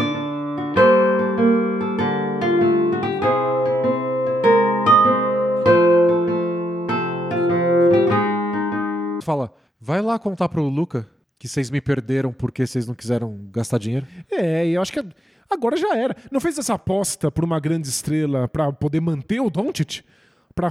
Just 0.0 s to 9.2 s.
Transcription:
0, 0, Header, 1, 2, 480
1, 0, Start_track
1, 0, Tempo, 611621
1, 596, Time_signature, 4, 2, 24, 8
1, 7223, End_track
2, 0, Start_track
2, 0, Title_t, "Nylon-string guitar"
2, 0, Program_c, 0, 24
2, 0, Note_on_c, 0, 50, 82
2, 0, Note_on_c, 0, 62, 53
2, 0, Note_on_c, 0, 74, 101
2, 104, Note_off_c, 0, 62, 0
2, 114, Note_on_c, 0, 62, 61
2, 452, Note_on_c, 0, 66, 50
2, 578, Note_off_c, 0, 62, 0
2, 581, Note_off_c, 0, 66, 0
2, 594, Note_on_c, 0, 55, 76
2, 598, Note_off_c, 0, 50, 0
2, 600, Note_off_c, 0, 74, 0
2, 601, Note_on_c, 0, 58, 51
2, 603, Note_on_c, 0, 72, 96
2, 605, Note_on_c, 0, 69, 53
2, 924, Note_off_c, 0, 69, 0
2, 934, Note_on_c, 0, 69, 51
2, 1076, Note_off_c, 0, 58, 0
2, 1079, Note_on_c, 0, 58, 58
2, 1408, Note_off_c, 0, 69, 0
2, 1417, Note_on_c, 0, 69, 51
2, 1548, Note_off_c, 0, 69, 0
2, 1558, Note_on_c, 0, 69, 92
2, 1567, Note_on_c, 0, 50, 73
2, 1894, Note_on_c, 0, 65, 85
2, 2040, Note_off_c, 0, 58, 0
2, 2041, Note_off_c, 0, 72, 0
2, 2048, Note_on_c, 0, 57, 69
2, 2291, Note_off_c, 0, 65, 0
2, 2295, Note_on_c, 0, 66, 65
2, 2369, Note_off_c, 0, 69, 0
2, 2370, Note_off_c, 0, 66, 0
2, 2373, Note_off_c, 0, 57, 0
2, 2376, Note_on_c, 0, 67, 82
2, 2502, Note_off_c, 0, 55, 0
2, 2506, Note_off_c, 0, 50, 0
2, 2522, Note_off_c, 0, 67, 0
2, 2525, Note_on_c, 0, 68, 80
2, 2534, Note_on_c, 0, 48, 72
2, 2537, Note_on_c, 0, 60, 53
2, 2543, Note_on_c, 0, 64, 51
2, 2864, Note_off_c, 0, 64, 0
2, 2868, Note_on_c, 0, 64, 50
2, 3007, Note_off_c, 0, 60, 0
2, 3010, Note_on_c, 0, 60, 62
2, 3343, Note_off_c, 0, 64, 0
2, 3346, Note_on_c, 0, 64, 47
2, 3478, Note_off_c, 0, 68, 0
2, 3481, Note_on_c, 0, 70, 98
2, 3485, Note_on_c, 0, 56, 75
2, 3817, Note_on_c, 0, 75, 104
2, 3957, Note_off_c, 0, 60, 0
2, 3960, Note_on_c, 0, 60, 66
2, 4290, Note_off_c, 0, 70, 0
2, 4424, Note_off_c, 0, 56, 0
2, 4429, Note_off_c, 0, 48, 0
2, 4430, Note_off_c, 0, 64, 0
2, 4436, Note_off_c, 0, 75, 0
2, 4439, Note_on_c, 0, 53, 72
2, 4439, Note_on_c, 0, 72, 105
2, 4444, Note_off_c, 0, 60, 0
2, 4447, Note_on_c, 0, 57, 51
2, 4450, Note_on_c, 0, 69, 52
2, 4767, Note_off_c, 0, 69, 0
2, 4776, Note_on_c, 0, 69, 48
2, 4915, Note_off_c, 0, 57, 0
2, 4924, Note_on_c, 0, 57, 60
2, 5397, Note_off_c, 0, 69, 0
2, 5403, Note_on_c, 0, 48, 69
2, 5407, Note_on_c, 0, 69, 92
2, 5735, Note_on_c, 0, 65, 81
2, 5876, Note_off_c, 0, 72, 0
2, 5877, Note_off_c, 0, 57, 0
2, 5880, Note_off_c, 0, 53, 0
2, 5880, Note_on_c, 0, 53, 63
2, 6201, Note_off_c, 0, 53, 0
2, 6204, Note_on_c, 0, 55, 65
2, 6209, Note_off_c, 0, 69, 0
2, 6226, Note_on_c, 0, 67, 82
2, 6330, Note_off_c, 0, 67, 0
2, 6333, Note_on_c, 0, 66, 67
2, 6340, Note_off_c, 0, 48, 0
2, 6351, Note_off_c, 0, 55, 0
2, 6354, Note_on_c, 0, 56, 75
2, 6357, Note_off_c, 0, 65, 0
2, 6360, Note_on_c, 0, 63, 50
2, 6362, Note_off_c, 0, 66, 0
2, 6369, Note_on_c, 0, 68, 81
2, 6686, Note_off_c, 0, 63, 0
2, 6695, Note_on_c, 0, 63, 49
2, 6832, Note_off_c, 0, 63, 0
2, 6842, Note_on_c, 0, 63, 58
2, 7223, Note_off_c, 0, 56, 0
2, 7223, Note_off_c, 0, 63, 0
2, 7223, Note_off_c, 0, 68, 0
2, 7223, End_track
0, 0, End_of_file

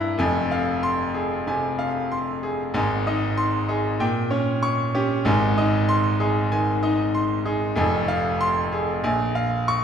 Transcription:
0, 0, Header, 1, 2, 480
1, 0, Start_track
1, 0, Key_signature, -4, "minor"
1, 0, Tempo, 630915
1, 152, Time_signature, 4, 2, 24, 8
1, 7482, End_track
2, 0, Start_track
2, 0, Title_t, "Grand piano"
2, 0, Program_c, 0, 0
2, 0, Control_c, 0, 64, 127
2, 0, Note_on_c, 0, 43, 100
2, 0, Note_on_c, 0, 64, 89
2, 0, Note_on_c, 0, 76, 95
2, 0, Note_on_c, 0, 82, 105
2, 123, Note_off_c, 0, 43, 0
2, 135, Note_on_c, 0, 29, 99
2, 142, Note_on_c, 0, 80, 98
2, 147, Note_on_c, 0, 41, 105
2, 148, Note_off_c, 0, 64, 0
2, 165, Control_c, 0, 64, 0
2, 170, Note_off_c, 0, 76, 0
2, 172, Note_off_c, 0, 82, 0
2, 280, Control_c, 0, 64, 127
2, 390, Note_on_c, 0, 77, 82
2, 536, Note_off_c, 0, 80, 0
2, 632, Note_on_c, 0, 84, 104
2, 781, Note_off_c, 0, 77, 0
2, 871, Note_on_c, 0, 68, 80
2, 1021, Note_off_c, 0, 84, 0
2, 1084, Note_off_c, 0, 29, 0
2, 1090, Note_off_c, 0, 41, 0
2, 1119, Note_on_c, 0, 48, 77
2, 1123, Note_on_c, 0, 80, 90
2, 1261, Note_off_c, 0, 68, 0
2, 1313, Note_off_c, 0, 48, 0
2, 1359, Note_on_c, 0, 77, 85
2, 1508, Note_off_c, 0, 80, 0
2, 1610, Note_on_c, 0, 84, 83
2, 1747, Note_off_c, 0, 77, 0
2, 1850, Note_on_c, 0, 68, 81
2, 1993, Note_off_c, 0, 84, 0
2, 2084, Note_on_c, 0, 32, 103
2, 2085, Note_on_c, 0, 44, 106
2, 2089, Note_off_c, 0, 68, 0
2, 2089, Note_on_c, 0, 80, 98
2, 2099, Control_c, 0, 64, 0
2, 2240, Control_c, 0, 64, 127
2, 2335, Note_on_c, 0, 63, 80
2, 2335, Note_on_c, 0, 75, 86
2, 2471, Note_off_c, 0, 80, 0
2, 2522, Note_off_c, 0, 63, 0
2, 2567, Note_on_c, 0, 84, 105
2, 2712, Note_off_c, 0, 75, 0
2, 2803, Note_on_c, 0, 63, 79
2, 2807, Note_on_c, 0, 68, 90
2, 2946, Note_off_c, 0, 84, 0
2, 2992, Note_off_c, 0, 63, 0
2, 3009, Note_off_c, 0, 32, 0
2, 3010, Note_off_c, 0, 44, 0
2, 3041, Note_off_c, 0, 68, 0
2, 3042, Note_on_c, 0, 46, 95
2, 3045, Note_on_c, 0, 79, 92
2, 3054, Control_c, 0, 64, 0
2, 3157, Control_c, 0, 64, 127
2, 3275, Note_on_c, 0, 61, 82
2, 3278, Note_on_c, 0, 73, 86
2, 3423, Note_off_c, 0, 79, 0
2, 3467, Note_off_c, 0, 61, 0
2, 3520, Note_on_c, 0, 85, 111
2, 3660, Note_off_c, 0, 73, 0
2, 3763, Note_on_c, 0, 61, 89
2, 3765, Note_on_c, 0, 67, 86
2, 3901, Note_off_c, 0, 85, 0
2, 3951, Note_off_c, 0, 61, 0
2, 3967, Note_off_c, 0, 46, 0
2, 3994, Note_on_c, 0, 32, 110
2, 3998, Note_on_c, 0, 80, 99
2, 3999, Note_off_c, 0, 67, 0
2, 4001, Note_on_c, 0, 44, 111
2, 4009, Control_c, 0, 64, 0
2, 4140, Control_c, 0, 64, 127
2, 4242, Note_on_c, 0, 63, 83
2, 4243, Note_on_c, 0, 75, 91
2, 4379, Note_off_c, 0, 80, 0
2, 4429, Note_off_c, 0, 63, 0
2, 4478, Note_on_c, 0, 84, 111
2, 4620, Note_off_c, 0, 75, 0
2, 4717, Note_on_c, 0, 68, 87
2, 4719, Note_on_c, 0, 63, 88
2, 4856, Note_off_c, 0, 84, 0
2, 4905, Note_off_c, 0, 63, 0
2, 4919, Note_off_c, 0, 32, 0
2, 4923, Note_off_c, 0, 44, 0
2, 4958, Note_on_c, 0, 51, 82
2, 4959, Note_on_c, 0, 80, 100
2, 5095, Note_off_c, 0, 68, 0
2, 5144, Note_off_c, 0, 51, 0
2, 5193, Note_on_c, 0, 63, 84
2, 5196, Note_on_c, 0, 75, 86
2, 5338, Note_off_c, 0, 80, 0
2, 5383, Note_off_c, 0, 63, 0
2, 5436, Note_on_c, 0, 84, 93
2, 5576, Note_off_c, 0, 75, 0
2, 5672, Note_on_c, 0, 63, 84
2, 5672, Note_on_c, 0, 68, 89
2, 5815, Note_off_c, 0, 84, 0
2, 5861, Note_off_c, 0, 63, 0
2, 5901, Note_on_c, 0, 29, 109
2, 5906, Note_on_c, 0, 80, 104
2, 5909, Note_off_c, 0, 68, 0
2, 5914, Note_on_c, 0, 41, 111
2, 5918, Control_c, 0, 64, 0
2, 6026, Control_c, 0, 64, 127
2, 6149, Note_on_c, 0, 77, 98
2, 6288, Note_off_c, 0, 80, 0
2, 6395, Note_on_c, 0, 84, 123
2, 6530, Note_off_c, 0, 77, 0
2, 6637, Note_on_c, 0, 68, 86
2, 6775, Note_off_c, 0, 84, 0
2, 6834, Note_off_c, 0, 29, 0
2, 6841, Note_off_c, 0, 41, 0
2, 6872, Note_off_c, 0, 68, 0
2, 6876, Note_on_c, 0, 34, 107
2, 6877, Note_on_c, 0, 80, 101
2, 6880, Control_c, 0, 64, 0
2, 7022, Control_c, 0, 64, 127
2, 7115, Note_on_c, 0, 77, 90
2, 7259, Note_off_c, 0, 80, 0
2, 7365, Note_on_c, 0, 85, 125
2, 7482, Note_off_c, 0, 34, 0
2, 7482, Note_off_c, 0, 77, 0
2, 7482, Note_off_c, 0, 85, 0
2, 7482, End_track
0, 0, End_of_file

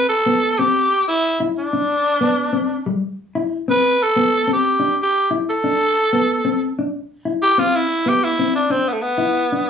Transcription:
0, 0, Header, 1, 3, 480
1, 0, Start_track
1, 0, Key_signature, 0, "major"
1, 0, Tempo, 324675
1, 1606, Time_signature, 12, 3, 24, 8
1, 14335, End_track
2, 0, Start_track
2, 0, Title_t, "Tenor saxophone"
2, 0, Program_c, 0, 66
2, 130, Note_on_c, 0, 69, 92
2, 860, Note_on_c, 0, 67, 90
2, 882, Note_off_c, 0, 69, 0
2, 1586, Note_off_c, 0, 67, 0
2, 1594, Note_on_c, 0, 64, 90
2, 2047, Note_off_c, 0, 64, 0
2, 2336, Note_on_c, 0, 62, 78
2, 4196, Note_off_c, 0, 62, 0
2, 5471, Note_on_c, 0, 71, 97
2, 5952, Note_on_c, 0, 69, 95
2, 5974, Note_off_c, 0, 71, 0
2, 6662, Note_off_c, 0, 69, 0
2, 6694, Note_on_c, 0, 67, 79
2, 7343, Note_off_c, 0, 67, 0
2, 7427, Note_on_c, 0, 67, 87
2, 7847, Note_off_c, 0, 67, 0
2, 8129, Note_on_c, 0, 69, 93
2, 9968, Note_off_c, 0, 69, 0
2, 10974, Note_on_c, 0, 67, 108
2, 11224, Note_on_c, 0, 65, 88
2, 11247, Note_off_c, 0, 67, 0
2, 11468, Note_on_c, 0, 64, 100
2, 11490, Note_off_c, 0, 65, 0
2, 11951, Note_on_c, 0, 67, 86
2, 11973, Note_off_c, 0, 64, 0
2, 12182, Note_on_c, 0, 64, 86
2, 12204, Note_off_c, 0, 67, 0
2, 12638, Note_off_c, 0, 64, 0
2, 12647, Note_on_c, 0, 62, 78
2, 12878, Note_on_c, 0, 60, 83
2, 12900, Note_off_c, 0, 62, 0
2, 13126, Note_on_c, 0, 59, 68
2, 13148, Note_off_c, 0, 60, 0
2, 13198, Note_on_c, 0, 57, 57
2, 13220, Note_off_c, 0, 59, 0
2, 13335, Note_on_c, 0, 59, 81
2, 13358, Note_off_c, 0, 57, 0
2, 14335, Note_off_c, 0, 59, 0
2, 14335, End_track
3, 0, Start_track
3, 0, Title_t, "Clean electric guitar"
3, 0, Program_c, 1, 27
3, 388, Note_on_c, 1, 59, 82
3, 766, Note_off_c, 1, 59, 0
3, 875, Note_on_c, 1, 60, 77
3, 1250, Note_off_c, 1, 60, 0
3, 2074, Note_on_c, 1, 64, 77
3, 2451, Note_off_c, 1, 64, 0
3, 2560, Note_on_c, 1, 62, 78
3, 2935, Note_off_c, 1, 62, 0
3, 3265, Note_on_c, 1, 59, 77
3, 3646, Note_off_c, 1, 59, 0
3, 3737, Note_on_c, 1, 60, 74
3, 4121, Note_off_c, 1, 60, 0
3, 4233, Note_on_c, 1, 55, 73
3, 4426, Note_off_c, 1, 55, 0
3, 4957, Note_on_c, 1, 64, 80
3, 5334, Note_off_c, 1, 64, 0
3, 5442, Note_on_c, 1, 60, 87
3, 5817, Note_off_c, 1, 60, 0
3, 6155, Note_on_c, 1, 59, 78
3, 6533, Note_off_c, 1, 59, 0
3, 6616, Note_on_c, 1, 60, 73
3, 7001, Note_off_c, 1, 60, 0
3, 7090, Note_on_c, 1, 62, 72
3, 7292, Note_off_c, 1, 62, 0
3, 7847, Note_on_c, 1, 64, 76
3, 8219, Note_off_c, 1, 64, 0
3, 8338, Note_on_c, 1, 62, 80
3, 8706, Note_off_c, 1, 62, 0
3, 9060, Note_on_c, 1, 59, 70
3, 9427, Note_off_c, 1, 59, 0
3, 9533, Note_on_c, 1, 60, 79
3, 9902, Note_off_c, 1, 60, 0
3, 10033, Note_on_c, 1, 62, 79
3, 10209, Note_off_c, 1, 62, 0
3, 10724, Note_on_c, 1, 64, 73
3, 11096, Note_off_c, 1, 64, 0
3, 11206, Note_on_c, 1, 60, 76
3, 11577, Note_off_c, 1, 60, 0
3, 11916, Note_on_c, 1, 59, 71
3, 12290, Note_off_c, 1, 59, 0
3, 12408, Note_on_c, 1, 60, 78
3, 12777, Note_off_c, 1, 60, 0
3, 12864, Note_on_c, 1, 62, 70
3, 13057, Note_off_c, 1, 62, 0
3, 13570, Note_on_c, 1, 64, 73
3, 13953, Note_off_c, 1, 64, 0
3, 14080, Note_on_c, 1, 62, 73
3, 14335, Note_off_c, 1, 62, 0
3, 14335, End_track
0, 0, End_of_file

